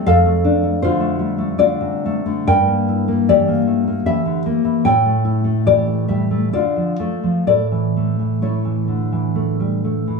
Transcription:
\new Staff \with { instrumentName = "Nylon-string guitar" } { \time 3/4 \key d \minor \tempo 4 = 72 << { <a' f''>4 <f' c''>4 <f' d''>4 | <bes' g''>4 <g' d''>4 <g' e''>4 | <cis'' g''>4 <g' d''>8 <g' e''>8 <f' d''>4 | <a' d''>4 <e' cis''>4 r4 | } \\ { f,16 a16 d'16 a16 d16 a16 g16 a16 d16 c16 a16 d16 | g,16 bes16 e'16 bes16 e16 bes16 a16 bes16 e16 d16 bes16 e16 | a,16 a16 e'16 a16 e16 a16 g16 a16 d16 f16 a16 f16 | a,16 e16 a16 e16 a16 e16 d16 e16 a16 g16 a16 e16 | } >> }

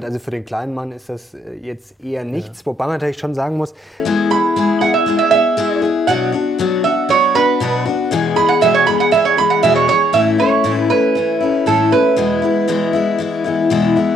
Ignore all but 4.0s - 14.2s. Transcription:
<<
  \new Staff \with { instrumentName = "Resonator guitar played with a steel bar" } { \time 4/4 \key a \major \tempo 4 = 118 r8 b''4 fis''16 e''8 e''16 e''4 r8 | fis''4. e''8 cis''8 b'4 r8 | r8 b''16 fis''16 e''16 cis''16 b''16 fis''16 e''16 cis''16 b''16 fis''16 e''16 cis''16 cis''8 | e''8 cis''4 b'4. a'8 b'8~ |
b'2.~ b'8 r8 | }
  \new Staff \with { instrumentName = "Steel-string acoustic guitar" } { \time 4/4 \key a \major <gis b e' gis'>8 <b e' gis'>8 <gis b e' gis'>8 <b e' gis'>8 <gis b e' gis'>8 <b e' gis'>8 <gis b e' gis'>8 <b e' gis'>8 | <b, fis b d' fis'>8 <b d' fis'>8 <b, fis b d' fis'>8 <b d' fis'>8 <fis b d' fis'>8 <b d' fis'>8 <b, fis b d' fis'>8 <b d' fis'>8 | <e, b, e gis b gis'>8 <e gis b gis'>8 <e, b, e gis b gis'>8 <e gis b gis'>8 <e gis b gis'>8 <e gis b gis'>8 <e, b, e gis b gis'>8 <e gis b gis'>8 | <a, e a cis' e'>8 <a cis' e'>8 <a, e a cis' e'>8 <a cis' e'>8 <e a cis' e'>8 <a cis' e'>8 <a, e a cis' e'>8 <a cis' e'>8 |
<e, b, e gis b e'>8 <e gis b e'>8 <e, b, e gis b e'>8 <e gis b e'>8 <e gis b e'>8 <e gis b e'>8 <e, b, e gis b e'>8 <e gis b e'>8 | }
>>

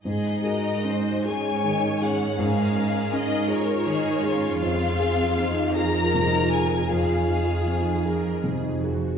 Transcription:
<<
  \new Staff \with { instrumentName = "Violin section" } { \time 6/8 \key aes \mixolydian \tempo 4. = 52 ees''4. aes''4 ges''8 | f''4 ees''8 des''4. | f''4. bes''4 aes''8 | f''4. r4. | }
  \new Staff \with { instrumentName = "Violin section" } { \time 6/8 \key aes \mixolydian aes'8 bes'8 c''8 des''4. | aes'4. bes'8 aes'8 f'8~ | f'4. bes'4. | aes'2~ aes'16 r8. | }
  \new Staff \with { instrumentName = "Viola section" } { \time 6/8 \key aes \mixolydian << { aes'8 ges'8 ges'8 aes'4. | bes'2. | aes'2. | aes'4. bes'8 aes'8 ges'8 | } \\ { ees'4. des'4.~ | des'4. f'8 ees'8 des'8 | c'4. f'4. | f'4. r4. | } >> }
  \new Staff \with { instrumentName = "Harp" } { \time 6/8 \key aes \mixolydian aes,8 aes'8 ees'8 aes'8 ees'8 des'8 | aes,8 aes'8 ees'8 aes'8 ees'8 des'8 | f,8 aes'8 ees'8 aes'8 ees'8 c'8 | f,8 aes'8 ees'8 aes'8 ees'8 c'8 | }
  \new Staff \with { instrumentName = "Felt piano" } { \time 6/8 \key aes \mixolydian aes,8 aes'8 des'8 aes'8 ees8 aes'8 | aes,8 ees'8 des'8 aes'8 ees8 aes'8 | f,8 aes'8 c'8 aes'8 c8 aes'8 | f,8 ees'8 c'8 aes'8 c8 aes'8 | }
  \new Staff \with { instrumentName = "Cello section" } { \clef bass \time 6/8 \key aes \mixolydian aes,2.~ | aes,2. | f,2.~ | f,2~ f,8. r16 | }
>>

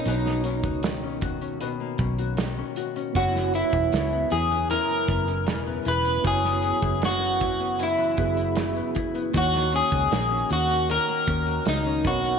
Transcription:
<<
  \new Staff \with { instrumentName = "Clean electric guitar" } { \time 4/4 \key fis \mixolydian \tempo 4 = 78 dis'8 r2. r8 | fis'8 e'4 gis'8 ais'4. b'8 | gis'4 fis'4 e'4. r8 | fis'8 gis'4 fis'8 ais'4 dis'8 fis'8 | }
  \new Staff \with { instrumentName = "Reed electric piano" } { \time 4/4 \key fis \mixolydian <b dis' ais' cis''>2.~ <b dis' ais' cis''>8 r8 | <b e' fis' cis''>1 | <b e' fis' cis''>2~ <b e' fis' cis''>8 <b e' fis' gis'>4. | <ais dis' fis' cis''>2.~ <ais dis' fis' cis''>8 <b dis' ais' cis''>8 | }
  \new Staff \with { instrumentName = "Nylon-string guitar" } { \time 4/4 \key fis \mixolydian <b, cis' fis'>16 ais16 cis'16 fis'16 dis16 cis'16 fis'16 cis'16 <b, fis'>16 ais16 cis'16 fis'16 dis16 cis'16 fis'16 cis'16 | <fis, e'>16 e16 b16 e'16 cis16 b16 e'16 b16 <fis, e'>16 e16 b16 e'16 cis16 b16 e'16 b16 | <fis, e'>16 e16 b16 e'16 cis16 b16 e'16 b16 <fis, e'>16 e16 b16 e'16 cis16 b16 e'16 b16 | <dis fis'>16 ais16 cis'16 fis'16 ais16 cis'16 fis'16 cis'16 <dis fis'>16 ais16 cis'16 fis'16 ais16 cis'16 b,16 cis'16 | }
  \new Staff \with { instrumentName = "Fingered electric bass" } { \clef bass \time 4/4 \key fis \mixolydian b,,8. cis,4. r16 b,,4 r8 | fis,,8. e,,16 cis,8 e,8. r16 fis,,8 e,,8 e,,8 | fis,,8. fis,,4. r16 fis,,4 r8 | dis,8. cis,16 ais,,8 dis,8. r16 dis,8 cis,8 b,,8 | }
  \new DrumStaff \with { instrumentName = "Drums" } \drummode { \time 4/4 hh16 sn16 hh16 <hh bd>16 <hh sn>8 <hh bd>16 hh16 hh8 <hh bd>16 hh16 <hh sn>8 hh16 hh16 | <hh bd>16 <hh sn>16 hh16 <hh bd>16 <hh sn>8 hh16 hh16 hh16 hh16 <hh bd>16 hh16 <hh sn>8 hh16 hh16 | <hh bd>16 sn16 hh16 <hh bd>16 <hh sn>8 <hh bd>16 hh16 hh8 <hh bd>16 hh16 <hh sn>16 hh16 <hh bd>16 hh16 | <hh bd>16 sn16 hh16 <hh bd>16 <hh sn>8 hh16 hh16 hh8 <hh bd>16 hh16 <hh sn>8 <hh bd>16 hh16 | }
>>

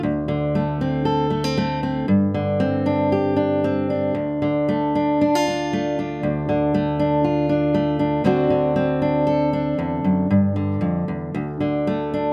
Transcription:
\new Staff \with { instrumentName = "Steel-string acoustic guitar" } { \time 4/4 \key d \minor \tempo 4 = 117 << { r4 a8 c'8 a'8 a16 c'16 a8 c'8 | r4 c'8 d'8 g'8 d'8 c'8 d'8 | r4 a8 d'8 d'16 f'16 d'8 a8 d'8 | r4 a8 d'8 f'8 d'8 a8 d'8 |
<d c' d' fis'>4 c'8 d'8 a'8 d'4. | r2. a8 d'8 | } \\ { <d, d>8 d2.~ d8 | g,8 d2.~ d8 | d,8 d2.~ d8 | d,8 d2.~ d8 |
d,8 d2~ d8 e,8 fis,8 | g,8 d8 f,8 e,8 d,8 d4. | } >> }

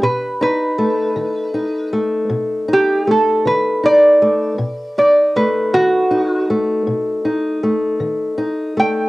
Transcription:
<<
  \new Staff \with { instrumentName = "Resonator guitar played with a steel bar" } { \time 12/8 \key b \dorian \tempo 4. = 53 b'8 b'2 r4 g'8 a'8 b'8 d''4~ | d''8 d''8 b'8 fis'4 r2. g''8 | }
  \new Staff \with { instrumentName = "Steel-string acoustic guitar" } { \time 12/8 \key b \dorian << { r8 dis'8 a4 dis'8 a4 dis'8 a4 dis'8 a8 | r8 dis'8 a4 dis'8 a4 dis'8 a4 dis'8 a8 | } \\ { b,4 r8 dis4 r8 b,4 r8 dis4 r8 | b,4 r8 dis4 r8 b,4 r8 dis4 r8 | } >> }
>>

